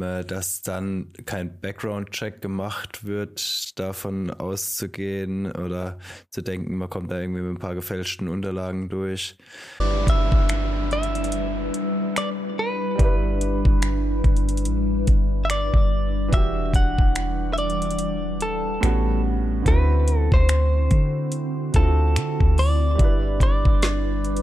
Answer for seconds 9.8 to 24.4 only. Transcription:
9.80 10.06 G1 loud
9.80 12.93 G3 medium
9.80 16.29 G3 medium
9.80 12.95 D4 medium
9.80 18.79 D4 medium
9.80 12.96 E4 medium
9.80 16.29 E4 medium
9.80 12.98 B4 medium
9.80 16.29 B4 medium
9.80 10.09 D5 loud
9.80 downlifter medium
10.07 10.31 G1 loud
10.07 10.92 E5 loud
10.07 kick loud
10.07 closed hi-hat medium
10.32 11.71 G1 loud
10.32 kick loud
10.49 finger snap loud
10.49 closed hi-hat medium
10.91 12.17 E5 loud
10.91 closed hi-hat soft
11.03 closed hi-hat soft
11.15 closed hi-hat soft
11.24 closed hi-hat medium
11.32 closed hi-hat medium
11.74 closed hi-hat medium
12.16 12.29 D5 loud
12.16 finger snap loud
12.16 closed hi-hat medium
12.59 14.21 B4 medium
12.95 16.27 G3 medium
12.95 16.28 D4 medium
12.95 kick loud
12.99 13.63 G1 loud
12.99 16.30 E4 medium
12.99 closed hi-hat medium
13.04 16.31 B4 medium
13.41 closed hi-hat medium
13.65 14.22 G1 loud
13.65 kick loud
13.82 finger snap loud
13.82 closed hi-hat medium
14.24 14.68 G1 loud
14.24 kick medium
14.24 closed hi-hat soft
14.37 closed hi-hat soft
14.49 closed hi-hat soft
14.57 closed hi-hat medium
14.65 15.06 A1 loud
14.65 closed hi-hat medium
15.07 15.71 G1 loud
15.07 kick medium
15.07 closed hi-hat medium
15.45 15.50 E5 medium
15.50 16.29 D5 loud
15.50 finger snap loud
15.50 closed hi-hat medium
15.74 16.30 G1 loud
15.74 kick medium
16.28 18.77 E3 medium
16.28 18.78 D4 medium
16.33 16.73 E1 loud
16.33 18.80 E3 medium
16.33 19.63 G3 medium
16.33 18.79 F#4 medium
16.33 16.75 E5 loud
16.33 18.80 F#5 medium
16.33 kick loud
16.33 closed hi-hat medium
16.37 18.81 G4 medium
16.74 16.97 E1 loud
16.74 17.53 F#5 loud
16.74 kick loud
16.74 closed hi-hat medium
16.99 18.79 E1 loud
16.99 kick loud
17.15 finger snap loud
17.15 closed hi-hat medium
17.53 17.58 E5 medium
17.58 18.44 D5 loud
17.58 closed hi-hat soft
17.70 closed hi-hat soft
17.82 closed hi-hat soft
17.91 closed hi-hat medium
17.99 closed hi-hat medium
18.41 19.21 A4 medium
18.41 closed hi-hat medium
18.81 19.63 A1 loud
18.81 19.65 A2 medium
18.81 19.66 G3 medium
18.81 19.66 B3 medium
18.81 19.67 C#4 medium
18.81 finger snap loud
18.81 closed hi-hat medium
18.85 19.67 F#4 medium
19.62 20.29 D2 loud
19.62 21.68 D3 medium
19.62 22.96 D3 medium
19.62 21.70 C4 medium
19.62 22.96 C4 medium
19.62 24.42 E4 medium
19.62 22.96 F#4 medium
19.62 kick loud
19.62 closed hi-hat medium
19.68 21.71 E4 medium
19.68 21.73 F#4 medium
19.68 20.19 B4 loud
20.08 closed hi-hat medium
20.19 20.33 A4 loud
20.32 20.89 D2 loud
20.32 21.76 C5 medium
20.32 kick loud
20.49 finger snap loud
20.49 closed hi-hat medium
20.91 21.71 D3 loud
20.91 kick medium
20.91 closed hi-hat medium
21.32 closed hi-hat medium
21.72 22.18 D2 loud
21.72 22.98 D3 medium
21.72 22.99 C4 soft
21.72 22.99 E4 soft
21.72 22.61 A4 medium
21.72 kick loud
21.72 closed hi-hat medium
21.77 21.83 F4 soft
21.83 23.04 F#4 medium
22.16 22.39 D3 loud
22.16 finger snap loud
22.16 closed hi-hat medium
22.40 22.97 D2 medium
22.40 kick medium
22.58 23.42 D5 loud
22.58 open hi-hat medium
22.95 24.42 G3 medium
22.95 24.42 D4 medium
22.95 24.42 B4 medium
22.99 23.39 G1 loud
22.99 24.42 G3 medium
22.99 24.42 E4 medium
22.99 kick loud
22.99 closed hi-hat medium
23.04 24.42 B4 medium
23.40 23.64 G1 loud
23.40 24.42 D5 medium
23.40 kick loud
23.40 closed hi-hat medium
23.65 24.42 G1 loud
23.65 kick loud
23.82 snare loud
23.82 closed hi-hat medium
24.24 closed hi-hat soft
24.37 closed hi-hat soft

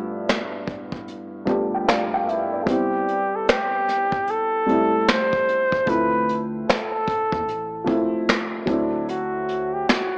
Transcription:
0.00 0.62 G2 medium
0.00 0.62 F3 medium
0.00 0.62 A3 medium
0.00 0.63 B3 medium
0.00 0.63 D4 medium
0.00 0.63 E4 medium
0.00 2.69 F#4 medium
0.29 finger snap medium
0.29 snare loud
0.29 closed hi-hat medium
0.68 kick medium
0.68 closed hi-hat medium
0.92 kick medium
1.08 closed hi-hat medium
1.46 2.32 G2 medium
1.46 2.32 F3 medium
1.46 2.33 A3 medium
1.46 2.33 B3 medium
1.46 2.33 D4 medium
1.46 2.34 G4 medium
1.46 1.71 A5 medium
1.46 kick medium
1.46 closed hi-hat soft
1.75 1.87 G5 medium
1.88 2.12 D5 medium
1.88 2.11 F5 medium
1.88 finger snap medium
1.88 snare loud
1.88 closed hi-hat medium
2.14 2.27 F5 medium
2.14 2.27 G5 medium
2.27 2.65 E4 medium
2.27 2.65 E5 medium
2.27 closed hi-hat medium
2.53 2.91 D5 medium
2.63 3.81 G3 medium
2.63 3.82 B3 medium
2.63 2.71 A4 medium
2.63 kick loud
2.68 3.82 C4 medium
2.68 3.83 E4 medium
2.68 3.37 G4 medium
2.68 closed hi-hat medium
3.08 closed hi-hat medium
3.36 3.49 A4 medium
3.49 4.32 G4 loud
3.49 finger snap medium
3.49 snare loud
3.49 closed hi-hat medium
3.89 snare soft
3.89 closed hi-hat medium
4.12 kick loud
4.27 5.09 A4 loud
4.27 closed hi-hat medium
4.66 5.52 G3 medium
4.66 5.53 A3 medium
4.66 5.54 C4 medium
4.66 closed hi-hat medium
4.70 5.54 E4 medium
5.08 5.91 C5 loud
5.08 finger snap medium
5.08 snare loud
5.08 closed hi-hat medium
5.33 kick medium
5.49 closed hi-hat medium
5.72 kick medium
5.86 6.63 D2 loud
5.86 7.01 F3 medium
5.86 7.02 A3 medium
5.86 7.02 C4 medium
5.86 7.03 E4 medium
5.86 6.45 B4 loud
5.86 kick loud
5.86 closed hi-hat medium
6.29 closed hi-hat medium
6.69 8.24 A4 loud
6.69 finger snap medium
6.69 snare loud
6.69 closed hi-hat medium
7.08 kick loud
7.08 closed hi-hat medium
7.32 7.48 E2 loud
7.32 kick loud
7.48 7.85 A1 loud
7.48 closed hi-hat medium
7.84 8.66 F3 medium
7.84 8.65 A3 medium
7.84 8.67 C4 medium
7.84 8.68 E4 loud
7.84 kick medium
7.89 closed hi-hat medium
8.29 finger snap medium
8.29 snare loud
8.29 closed hi-hat medium
8.66 9.83 D2 medium
8.66 9.97 F#3 medium
8.66 9.97 A3 medium
8.66 9.98 C4 medium
8.66 9.11 D4 medium
8.66 9.99 E4 medium
8.66 kick loud
8.66 closed hi-hat medium
9.09 9.75 F#4 medium
9.09 closed hi-hat medium
9.48 closed hi-hat medium
9.74 9.90 G4 medium
9.89 10.18 F#4 medium
9.89 finger snap medium
9.89 snare loud
9.89 closed hi-hat medium

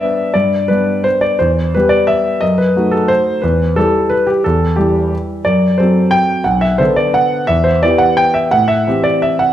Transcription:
0.00 0.31 G3 soft
0.00 0.31 B3 soft
0.00 0.31 D4 soft
0.00 0.34 E5 medium
0.34 0.69 G2 soft
0.34 0.69 D5 medium
0.68 1.36 G3 soft
0.68 1.36 B3 soft
0.68 1.36 D4 soft
0.68 1.05 B4 medium
1.04 1.22 C5 medium
1.21 1.39 D5 medium
1.39 1.74 E2 medium
1.39 1.74 C5 medium
1.75 2.40 G3 soft
1.75 2.40 B3 soft
1.75 2.41 G4 soft
1.75 1.92 B4 medium
1.89 2.08 D5 medium
2.07 2.42 E5 medium
2.41 2.75 F#2 soft
2.41 2.58 D#5 medium
2.58 2.92 B4 medium
2.76 3.39 A3 soft
2.76 3.39 D#4 soft
2.76 3.39 F#4 soft
2.91 3.09 A4 medium
3.08 3.42 C5 medium
3.42 3.76 E2 medium
3.42 3.76 B4 medium
3.76 4.42 G3 soft
3.76 4.42 E4 soft
3.76 4.25 G4 soft
3.76 4.11 A4 medium
4.10 4.28 B4 medium
4.27 4.45 G4 medium
4.44 4.78 E2 medium
4.44 4.78 A4 medium
4.76 5.42 G3 soft
4.76 5.43 E4 soft
4.76 5.11 G4 medium
5.45 5.78 F#2 medium
5.45 5.79 D5 medium
5.78 6.42 F#3 soft
5.78 6.42 C4 soft
5.78 6.43 A4 soft
5.78 6.12 C5 medium
6.11 6.45 G5 medium
6.44 6.79 B1 medium
6.44 6.62 F#5 medium
6.61 6.79 E5 medium
6.78 7.44 D3 soft
6.78 7.45 B3 soft
6.78 7.45 A4 soft
6.78 6.97 C5 medium
6.96 7.14 D5 medium
7.14 7.48 F#5 medium
7.47 7.82 E2 medium
7.47 7.65 E5 medium
7.64 7.82 C5 medium
7.83 8.49 E3 soft
7.83 8.49 B3 soft
7.83 8.49 G4 soft
7.83 8.00 D5 medium
7.98 8.17 F#5 medium
8.17 8.35 G5 medium
8.34 8.52 E5 medium
8.51 8.86 A2 medium
8.51 8.69 F#5 medium
8.68 9.04 E5 medium
8.87 9.53 E3 soft
8.87 9.53 C4 soft
8.87 9.53 G4 soft
9.04 9.22 D5 medium
9.22 9.40 E5 medium
9.39 9.53 F#5 medium

